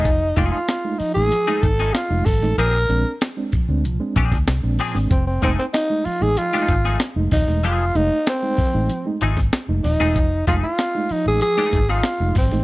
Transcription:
<<
  \new Staff \with { instrumentName = "Tenor saxophone" } { \time 4/4 \key bes \major \tempo 4 = 95 ees'8 f'16 f'8. ees'16 gis'8. a'8 f'8 a'8 | bes'4 r2. | c'16 c'16 c'16 c'16 ees'8 f'16 gis'16 f'4 r8 ees'8 | f'8 ees'8 c'4. r4 ees'8~ |
ees'8 f'16 f'8. ees'16 gis'16 gis'8. f'8. c'8 | }
  \new Staff \with { instrumentName = "Clean electric guitar" } { \time 4/4 \key bes \major r8 <f a ees' gis'>16 r4. <f a ees' gis'>16 r16 <f a ees' gis'>16 r4 | <f c' d' aes'>16 r2 r16 <f c' d' aes'>16 r8. <f c' d' aes'>16 r16 | r8 <f a ees' gis'>16 r4. <f a ees' gis'>16 r16 <f a ees' gis'>16 r4 | <f a ees' gis'>16 r2 r16 <f a ees' gis'>16 r4 <f a ees' gis'>16 |
r8 <f a ees' gis'>16 r4. <f a ees' gis'>16 r16 <f a ees' gis'>16 r4 | }
  \new Staff \with { instrumentName = "Reed electric piano" } { \time 4/4 \key bes \major << { r8 <gis a ees'>16 <a ees'>16 r16 <gis a ees'>16 r16 <gis a ees'>16 r16 <gis a ees'>16 <a ees'>16 r8 <gis a ees'>16 r16 <gis a ees'>16 | r8 <aes c' d'>16 <c' d'>16 r16 <aes c' d'>16 r16 <aes c' d'>16 r16 <aes c' d'>16 <c' d'>16 r8 <aes c' d'>16 r16 <aes c' d'>16 | r8 <gis a ees'>16 <a ees'>16 r16 <gis a ees'>16 r16 <gis a ees'>16 r16 <gis a ees'>16 <a ees'>16 r8 <gis a ees'>16 r16 <gis a ees'>16 | r8 <gis a ees'>16 <a ees'>16 r16 <gis a ees'>16 r16 <gis a ees'>16 r16 <gis a ees'>16 <a ees'>16 r8 <gis a ees'>16 r16 <gis a ees'>16 |
r8 <gis a ees'>16 <a ees'>16 r16 <gis a ees'>16 r16 <gis a ees'>16 r16 <gis a ees'>16 <a ees'>16 r8 <gis a ees'>16 r16 <gis a ees'>16 | } \\ { r4. f8 f8 r4 f8 | <bes, f>8 r4 <bes, f>8 <bes, f>8 r4 <bes, f>8 | f8 r4 f8 f8 r4 f8 | f8 r4 f8 f8 r4 f8 |
f8 r4 f8 f8 r4 f8 | } >> }
  \new Staff \with { instrumentName = "Fingered electric bass" } { \clef bass \time 4/4 \key bes \major f,,8 f,,16 r4 a,,16 r8 gis,,8 r16 f,,16 gis,,16 a,,16 | bes,,8 bes,,16 r4 d,16 c,16 r16 bes,,16 d,16 c,16 bes,,16 r16 aes,,16 | f,,8 f,,16 r4 a,,16 r8 gis,,8 r16 f,,16 ees,,16 e,,16 | f,,8 f,,16 r4 a,,16 r8 gis,,8 r16 f,,16 ees,,16 e,,16 |
f,,8 f,,16 r4 a,,16 r8 gis,,8 r16 f,,16 gis,,16 a,,16 | }
  \new DrumStaff \with { instrumentName = "Drums" } \drummode { \time 4/4 <hh bd>8 <hh bd>8 <hh sn>8 hho8 hh8 <hh bd>16 sn16 <hh sn>8 <hho bd sn>16 sn16 | hh8 hh8 <hh sn>8 <hh bd>8 hh8 <hh bd>16 <bd sn>16 <hh sn>8 <hho sn>16 sn16 | <hh bd>8 <hh bd>8 <hh sn>8 hho8 hh8 <hh bd>16 sn16 <hh sn>8 <hho bd sn>16 sn16 | hh8 hh8 <hh sn>8 <hho bd>8 hh8 hh16 <bd sn>16 <hh sn>8 <hho sn>16 sn16 |
<hh bd>8 <hh bd>8 <hh sn>8 hho8 hh8 <hh bd>16 sn16 <hh sn>8 <hho bd sn>16 sn16 | }
>>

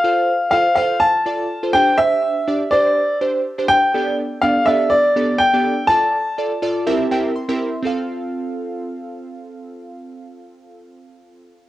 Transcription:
<<
  \new Staff \with { instrumentName = "Grand piano" } { \time 4/4 \key f \major \tempo 4 = 123 f''4 f''8 f''8 a''4. g''8 | e''4. d''4 r4 g''8~ | g''8 r8 f''8 e''8 d''4 g''4 | a''2. r4 |
r1 | r1 | }
  \new Staff \with { instrumentName = "Synth keys" } { \time 4/4 \key f \major << { r1 | r1 | r1 | r2 r8 g''8 c'''4 |
r1 | r1 | } \\ { <f' a' c''>8 r8 <f' a' c''>16 r16 <f' a' c''>8 r8 <f' a' d''>8 r16 <f' a' c''>16 <d' g' c''>8~ | <d' g' c''>8. r16 <d' g' d''>16 r16 <d' g' c''>8 r8 <d' g' c''>8 r16 <d' g' c''>8 r16 | <b d' g' a' d''>8 r8 <b d' g' a' d''>16 r16 <b d' g' a' d''>8 r8 <b d' g' a' d''>8 r16 <b d' g' a' d''>8 r16 | <f' a' d''>8 r8 <f' a' d''>16 r16 <f' a' d''>8 <c' e' g' bes' e''>8 <c' e' g' bes' e''>8 r16 <c' e' g' bes' e''>8 r16 |
<c' f' a' f''>1~ | <c' f' a' f''>1 | } >> }
>>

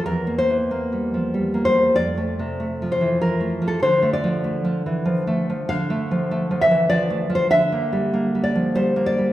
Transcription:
\new Staff \with { instrumentName = "Nylon-string guitar" } { \time 3/4 \key d \minor \tempo 4 = 96 << { bes'8 c''2 c''8 | d''4. c''8 bes'8. a'16 | c''8 d''2 r8 | f''4. e''8 d''8. c''16 |
e''4. d''8 c''8 d''8 | } \\ { \tuplet 3/2 { e,8 bes8 e8 bes8 g8 f8 g8 bes8 g8 } | \tuplet 3/2 { f,8 a8 c8 a8 f8 e8 f8 a8 f8 } | \tuplet 3/2 { d8 a8 f8 a8 f8 e8 f8 a8 f8 } | \tuplet 3/2 { d8 a8 f8 a8 f8 e8 f8 a8 f8 } |
\tuplet 3/2 { d8 bes8 g8 bes8 g8 f8 g8 bes8 g8 } | } >> }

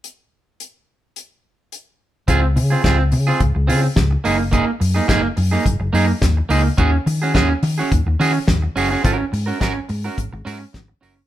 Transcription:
<<
  \new Staff \with { instrumentName = "Clean electric guitar" } { \time 4/4 \key des \major \tempo 4 = 107 r1 | <c' f' aes'>16 r8 <c' f' aes'>16 <c' f' aes'>16 r8 <c' f' aes'>16 r8 <c' f' aes'>16 r8. <bes ees' aes'>16 r16 | <bes ees' aes'>16 r8 <bes ees' aes'>16 <bes ees' aes'>16 r8 <bes ees' aes'>16 r8 <bes ees' aes'>16 r8. <bes ees' aes'>16 r16 | <des' ges' aes'>16 r8 <des' ges' aes'>16 <des' ges' aes'>16 r8 <des' ges' aes'>16 r8 <des' ges' aes'>16 r8. <des' ges' aes'>16 <des' ges' aes'>16 |
<des' ges' bes'>16 r8 <des' ges' bes'>16 <des' ges' bes'>16 r8 <des' ges' bes'>16 r8 <des' ges' bes'>16 r8. <des' ges' bes'>16 r16 | }
  \new Staff \with { instrumentName = "Fingered electric bass" } { \clef bass \time 4/4 \key des \major r1 | des,8 des8 des,8 des8 des,16 des,16 des8 des,8 ges,,8~ | ges,,8 ges,8 ges,,8 ges,8 ges,,16 ges,,16 ges,8 ees,8 des,8 | ees,8 ees8 ees,8 ees8 ees,16 ees,16 ees8 ees,8 ges,,8 |
aes,,8 aes,8 aes,,8 aes,8 aes,,16 aes,,16 aes,8 aes,,8 ges,,8 | }
  \new DrumStaff \with { instrumentName = "Drums" } \drummode { \time 4/4 hh4 hh4 hh4 hh4 | <hh bd>8 hho8 <hh bd sn>8 hho8 <hh bd>8 hho8 <hh bd sn>8 hho8 | <hh bd>8 hho8 <hh bd sn>8 hho8 <hh bd>8 hho8 <hh bd sn>8 hho8 | <hh bd>8 hho8 <hh bd sn>8 hho8 <hh bd>8 hho8 <hh bd sn>8 hho8 |
<hh bd>8 hho8 <hh bd sn>8 hho8 <hh bd>8 hho8 <hh bd sn>8 hho8 | }
>>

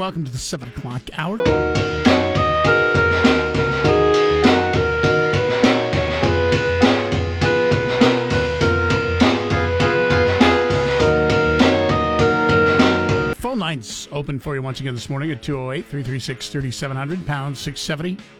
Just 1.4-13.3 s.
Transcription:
<<
  \new Staff \with { instrumentName = "Alto saxophone" } { \time 4/4 \key ees \minor \tempo 4 = 101 bes'8 bes'8 des''8 ees''8 bes'8 bes'4 bes'8 | aes'4 ges'8 bes'4 ces''8 des''8 des''8 | ces''8 ces''8 des''8 r8 ces''8 ces''4 ces''8 | bes'4 aes'8 ces''4. ces''8 ces''8 |
bes'8 bes'8 des''8 ees''8 bes'8 bes'4 bes'8 | }
  \new Staff \with { instrumentName = "Upright piano" } { \time 4/4 \key ees \minor <ees' f' ges' bes'>8. r16 <ees' ges' des''>8. r16 <ees' ges' aes'>8. r16 <ees' ges' bes'>8. r16 | <ees' ges' bes'>8. r16 <ees' ges' a' bes'>8. r16 <ees' ges' bes'>8. r16 <ees' ges' bes'>8. r16 | <ces' f' aes'>8. r16 <ces' f' aes'>8. r16 <ces' f' aes'>8. r16 <ces' f' bes'>8. r16 | <ces' f' bes'>8. r16 <ces' f' aes'>8. r16 <ces' f' aes'>8. r16 <ces' f' aes'>8. r16 |
<ees' ges' bes'>8. r16 <ees' ges' bes'>8. r16 <ees' ges' bes'>8. r16 <ees' ges' bes'>8. r16 | }
  \new Staff \with { instrumentName = "Upright piano" } { \clef bass \time 4/4 \key ees \minor ees4. r2 r8 | ees4. r2 r8 | r1 | r1 |
ees4. r2 r8 | }
  \new Staff \with { instrumentName = "Horn section" } { \time 4/4 \key ees \minor r1 | r1 | r1 | r4. <ces' f' aes'>16 r16 <ces' f' aes'>16 r16 <ces' f' aes'>16 r16 <ces' f' aes'>8. r16 |
r1 | }
  \new Staff \with { instrumentName = "Tonewheel organ" } { \clef bass \time 4/4 \key ees \minor r1 | r1 | r1 | r1 |
<ees ges bes ees'>1 | }
  \new Staff \with { instrumentName = "Fingered electric bass" } { \clef bass \time 4/4 \key ees \minor ees,8 r16 ees,16 ges,8 ees,8 r8 f,8 ees,8 des,8 | ees,8 r16 ees,16 ges,8 ees,8 ees8 bes,,8 bes,8 ees,8 | f,8 r16 f,16 aes,8 f,8 f8 ces,8 ces8 ees,8 | f,8 r16 f,16 r8 f,8 r16 f16 f,16 ges,16 f,16 r16 des,8 |
ees,8 r16 ees,16 ges,8 ees,8. r16 ges,16 ges,,16 ges,8 des,8 | }
  \new DrumStaff \with { instrumentName = "Drums" } \drummode { \time 4/4 <bd cymr>8 <bd cymr>8 <cymr sn>8 <bd cymr>8 <bd cymr>8 <bd cymr>16 sn16 <cymr sn>8 <bd cymr sn>16 sn16 | <bd cymr>8 cymr8 <cymr sn>8 <bd cymr>8 <bd cymr>8 <bd cymr>16 sn16 <cymr sn>8 <bd cymr sn>16 sn16 | <bd cymr>8 <bd cymr>8 <cymr sn>8 <bd cymr>8 <bd cymr>8 <bd cymr>16 sn16 <cymr sn>8 <hho bd cymr sn>8 | <hhp bd cymr>8 <bd cymr>8 <cymr sn>8 <bd cymr>8 <bd cymr>8 <bd cymr>16 sn16 <cymr sn>8 <hho bd cymr sn>16 sn16 |
<hhp bd cymr>8 <bd cymr>8 <cymr sn>8 <bd cymr>8 <bd cymr>8 <bd cymr>16 sn16 <cymr sn>8 <bd cymr>8 | }
>>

